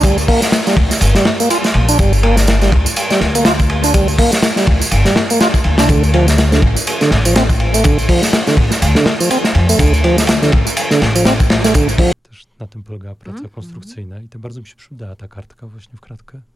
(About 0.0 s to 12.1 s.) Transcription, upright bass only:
0, 0, Header, 1, 2, 480
1, 0, Start_track
1, 0, Key_signature, -2, "minor"
1, 0, Tempo, 487805
1, 39, Time_signature, 4, 2, 24, 8
1, 11934, End_track
2, 0, Start_track
2, 0, Title_t, "Upright bass"
2, 0, Program_c, 0, 32
2, 0, Note_on_c, 0, 38, 81
2, 245, Note_off_c, 0, 38, 0
2, 754, Note_on_c, 0, 38, 80
2, 868, Note_off_c, 0, 38, 0
2, 998, Note_on_c, 0, 31, 84
2, 1110, Note_off_c, 0, 31, 0
2, 1719, Note_on_c, 0, 34, 84
2, 1919, Note_off_c, 0, 34, 0
2, 1959, Note_on_c, 0, 31, 97
2, 2647, Note_off_c, 0, 31, 0
2, 2679, Note_on_c, 0, 38, 79
2, 2790, Note_off_c, 0, 38, 0
2, 3158, Note_on_c, 0, 38, 82
2, 4087, Note_off_c, 0, 38, 0
2, 4600, Note_on_c, 0, 38, 80
2, 4710, Note_off_c, 0, 38, 0
2, 4840, Note_on_c, 0, 31, 85
2, 4950, Note_off_c, 0, 31, 0
2, 5558, Note_on_c, 0, 38, 80
2, 5695, Note_off_c, 0, 38, 0
2, 5695, Note_on_c, 0, 36, 86
2, 5778, Note_off_c, 0, 36, 0
2, 5795, Note_on_c, 0, 38, 96
2, 6485, Note_off_c, 0, 38, 0
2, 6517, Note_on_c, 0, 33, 79
2, 6629, Note_off_c, 0, 33, 0
2, 7000, Note_on_c, 0, 33, 80
2, 7928, Note_off_c, 0, 33, 0
2, 8433, Note_on_c, 0, 33, 80
2, 8547, Note_off_c, 0, 33, 0
2, 8679, Note_on_c, 0, 38, 85
2, 8790, Note_off_c, 0, 38, 0
2, 9398, Note_on_c, 0, 41, 86
2, 9599, Note_off_c, 0, 41, 0
2, 9636, Note_on_c, 0, 38, 97
2, 10325, Note_off_c, 0, 38, 0
2, 10363, Note_on_c, 0, 33, 79
2, 10472, Note_off_c, 0, 33, 0
2, 10839, Note_on_c, 0, 33, 84
2, 11767, Note_off_c, 0, 33, 0
2, 11934, End_track
0, 0, End_of_file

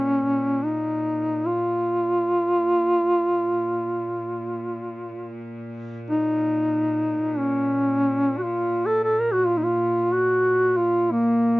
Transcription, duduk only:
0, 0, Header, 1, 2, 480
1, 0, Start_track
1, 0, Key_signature, -5, "minor"
1, 0, Tempo, 500000
1, 11127, End_track
2, 0, Start_track
2, 0, Title_t, "Duduk"
2, 0, Program_c, 0, 69
2, 0, Note_on_c, 0, 61, 86
2, 610, Note_on_c, 0, 63, 86
2, 624, Note_off_c, 0, 61, 0
2, 1400, Note_on_c, 0, 65, 89
2, 1415, Note_off_c, 0, 63, 0
2, 5243, Note_off_c, 0, 65, 0
2, 5854, Note_on_c, 0, 63, 90
2, 7087, Note_on_c, 0, 61, 89
2, 7102, Note_off_c, 0, 63, 0
2, 8040, Note_on_c, 0, 66, 62
2, 8054, Note_off_c, 0, 61, 0
2, 8091, Note_on_c, 0, 65, 87
2, 8106, Note_off_c, 0, 66, 0
2, 8505, Note_on_c, 0, 69, 91
2, 8520, Note_off_c, 0, 65, 0
2, 8672, Note_off_c, 0, 69, 0
2, 8678, Note_on_c, 0, 69, 85
2, 8826, Note_on_c, 0, 70, 87
2, 8840, Note_off_c, 0, 69, 0
2, 8949, Note_on_c, 0, 66, 93
2, 8963, Note_off_c, 0, 70, 0
2, 9085, Note_on_c, 0, 65, 91
2, 9099, Note_off_c, 0, 66, 0
2, 9191, Note_on_c, 0, 63, 74
2, 9206, Note_off_c, 0, 65, 0
2, 9253, Note_on_c, 0, 65, 93
2, 9268, Note_off_c, 0, 63, 0
2, 9719, Note_on_c, 0, 66, 94
2, 9734, Note_off_c, 0, 65, 0
2, 10336, Note_on_c, 0, 65, 92
2, 10350, Note_off_c, 0, 66, 0
2, 10669, Note_on_c, 0, 58, 87
2, 10684, Note_off_c, 0, 65, 0
2, 11127, Note_off_c, 0, 58, 0
2, 11127, End_track
0, 0, End_of_file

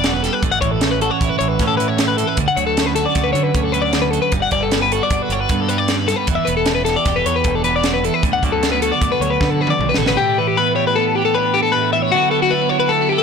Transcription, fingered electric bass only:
0, 0, Header, 1, 2, 480
1, 0, Start_track
1, 0, Key_signature, 2, "major"
1, 0, Tempo, 390117
1, 529, Time_signature, 5, 2, 24, 8
1, 16276, End_track
2, 0, Start_track
2, 0, Title_t, "Fingered electric bass"
2, 0, Program_c, 0, 33
2, 0, Note_on_c, 0, 28, 80
2, 350, Note_off_c, 0, 28, 0
2, 529, Note_on_c, 0, 33, 76
2, 722, Note_off_c, 0, 33, 0
2, 766, Note_on_c, 0, 33, 77
2, 1348, Note_off_c, 0, 33, 0
2, 1494, Note_on_c, 0, 33, 77
2, 1588, Note_off_c, 0, 33, 0
2, 1733, Note_on_c, 0, 33, 77
2, 1924, Note_off_c, 0, 33, 0
2, 1972, Note_on_c, 0, 45, 76
2, 2745, Note_off_c, 0, 45, 0
2, 2931, Note_on_c, 0, 38, 80
2, 3026, Note_off_c, 0, 38, 0
2, 3164, Note_on_c, 0, 38, 76
2, 3747, Note_off_c, 0, 38, 0
2, 3888, Note_on_c, 0, 38, 77
2, 4081, Note_off_c, 0, 38, 0
2, 4110, Note_on_c, 0, 50, 73
2, 4310, Note_off_c, 0, 50, 0
2, 4366, Note_on_c, 0, 38, 82
2, 5142, Note_off_c, 0, 38, 0
2, 5323, Note_on_c, 0, 31, 69
2, 5518, Note_off_c, 0, 31, 0
2, 5561, Note_on_c, 0, 31, 71
2, 6146, Note_off_c, 0, 31, 0
2, 6280, Note_on_c, 0, 31, 85
2, 6380, Note_off_c, 0, 31, 0
2, 6513, Note_on_c, 0, 31, 81
2, 6713, Note_off_c, 0, 31, 0
2, 6764, Note_on_c, 0, 43, 79
2, 7543, Note_off_c, 0, 43, 0
2, 7731, Note_on_c, 0, 28, 86
2, 7828, Note_off_c, 0, 28, 0
2, 7974, Note_on_c, 0, 28, 81
2, 8556, Note_off_c, 0, 28, 0
2, 8681, Note_on_c, 0, 28, 81
2, 8880, Note_off_c, 0, 28, 0
2, 8935, Note_on_c, 0, 40, 76
2, 9128, Note_off_c, 0, 40, 0
2, 9166, Note_on_c, 0, 28, 79
2, 9947, Note_off_c, 0, 28, 0
2, 10127, Note_on_c, 0, 38, 74
2, 10325, Note_off_c, 0, 38, 0
2, 10370, Note_on_c, 0, 38, 77
2, 10955, Note_off_c, 0, 38, 0
2, 11090, Note_on_c, 0, 38, 78
2, 11190, Note_off_c, 0, 38, 0
2, 11323, Note_on_c, 0, 38, 73
2, 11524, Note_off_c, 0, 38, 0
2, 11572, Note_on_c, 0, 50, 76
2, 11963, Note_off_c, 0, 50, 0
2, 12049, Note_on_c, 0, 35, 66
2, 12270, Note_off_c, 0, 35, 0
2, 12277, Note_on_c, 0, 33, 75
2, 12503, Note_off_c, 0, 33, 0
2, 16276, End_track
0, 0, End_of_file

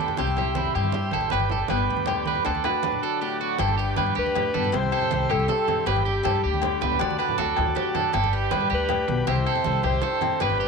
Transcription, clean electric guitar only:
0, 0, Header, 1, 3, 480
1, 0, Start_track
1, 0, Key_signature, 1, "major"
1, 0, Tempo, 379027
1, 1669, Time_signature, 12, 3, 24, 8
1, 13516, End_track
2, 0, Start_track
2, 0, Title_t, "Clean electric guitar"
2, 0, Program_c, 0, 27
2, 0, Note_on_c, 0, 69, 77
2, 208, Note_off_c, 0, 69, 0
2, 239, Note_on_c, 0, 67, 85
2, 461, Note_off_c, 0, 67, 0
2, 478, Note_on_c, 0, 67, 78
2, 701, Note_off_c, 0, 67, 0
2, 713, Note_on_c, 0, 64, 80
2, 939, Note_off_c, 0, 64, 0
2, 950, Note_on_c, 0, 67, 81
2, 1406, Note_off_c, 0, 67, 0
2, 1434, Note_on_c, 0, 69, 78
2, 1659, Note_off_c, 0, 69, 0
2, 1664, Note_on_c, 0, 71, 92
2, 1895, Note_off_c, 0, 71, 0
2, 1914, Note_on_c, 0, 69, 73
2, 2141, Note_off_c, 0, 69, 0
2, 2151, Note_on_c, 0, 71, 77
2, 2608, Note_off_c, 0, 71, 0
2, 2632, Note_on_c, 0, 67, 76
2, 2860, Note_off_c, 0, 67, 0
2, 2878, Note_on_c, 0, 71, 80
2, 3104, Note_off_c, 0, 71, 0
2, 3112, Note_on_c, 0, 69, 87
2, 3341, Note_off_c, 0, 69, 0
2, 3356, Note_on_c, 0, 71, 80
2, 3812, Note_off_c, 0, 71, 0
2, 3837, Note_on_c, 0, 69, 78
2, 4064, Note_off_c, 0, 69, 0
2, 4073, Note_on_c, 0, 67, 76
2, 4302, Note_off_c, 0, 67, 0
2, 4314, Note_on_c, 0, 66, 80
2, 4543, Note_off_c, 0, 66, 0
2, 4557, Note_on_c, 0, 69, 96
2, 4777, Note_off_c, 0, 69, 0
2, 4782, Note_on_c, 0, 67, 77
2, 5017, Note_off_c, 0, 67, 0
2, 5027, Note_on_c, 0, 71, 84
2, 5259, Note_off_c, 0, 71, 0
2, 5266, Note_on_c, 0, 67, 93
2, 5727, Note_off_c, 0, 67, 0
2, 5750, Note_on_c, 0, 69, 88
2, 5981, Note_off_c, 0, 69, 0
2, 6235, Note_on_c, 0, 69, 86
2, 6691, Note_off_c, 0, 69, 0
2, 6707, Note_on_c, 0, 67, 94
2, 6939, Note_off_c, 0, 67, 0
2, 6957, Note_on_c, 0, 69, 89
2, 7412, Note_off_c, 0, 69, 0
2, 7431, Note_on_c, 0, 71, 99
2, 7661, Note_off_c, 0, 71, 0
2, 7666, Note_on_c, 0, 67, 77
2, 7898, Note_off_c, 0, 67, 0
2, 7909, Note_on_c, 0, 69, 85
2, 8139, Note_off_c, 0, 69, 0
2, 8152, Note_on_c, 0, 67, 89
2, 8608, Note_off_c, 0, 67, 0
2, 8633, Note_on_c, 0, 71, 85
2, 8861, Note_off_c, 0, 71, 0
2, 8879, Note_on_c, 0, 74, 91
2, 9101, Note_off_c, 0, 74, 0
2, 9106, Note_on_c, 0, 71, 80
2, 9337, Note_off_c, 0, 71, 0
2, 9350, Note_on_c, 0, 69, 85
2, 9806, Note_off_c, 0, 69, 0
2, 9825, Note_on_c, 0, 67, 83
2, 10055, Note_off_c, 0, 67, 0
2, 10070, Note_on_c, 0, 69, 83
2, 10289, Note_off_c, 0, 69, 0
2, 10304, Note_on_c, 0, 69, 94
2, 10534, Note_off_c, 0, 69, 0
2, 10547, Note_on_c, 0, 67, 81
2, 10775, Note_off_c, 0, 67, 0
2, 10780, Note_on_c, 0, 71, 90
2, 11011, Note_off_c, 0, 71, 0
2, 11020, Note_on_c, 0, 67, 98
2, 11478, Note_off_c, 0, 67, 0
2, 11749, Note_on_c, 0, 67, 97
2, 11975, Note_off_c, 0, 67, 0
2, 11987, Note_on_c, 0, 69, 90
2, 12441, Note_off_c, 0, 69, 0
2, 12460, Note_on_c, 0, 67, 92
2, 12689, Note_off_c, 0, 67, 0
2, 12701, Note_on_c, 0, 69, 86
2, 13157, Note_off_c, 0, 69, 0
2, 13192, Note_on_c, 0, 71, 98
2, 13415, Note_off_c, 0, 71, 0
2, 13424, Note_on_c, 0, 67, 77
2, 13516, Note_off_c, 0, 67, 0
2, 13516, End_track
3, 0, Start_track
3, 0, Title_t, "Muted clean electric guitar strokes"
3, 5987, Note_on_c, 9, 29, 95
3, 6114, Note_off_c, 9, 29, 0
3, 11498, Note_on_c, 9, 29, 90
3, 11625, Note_off_c, 9, 29, 0
3, 13516, End_track
0, 0, End_of_file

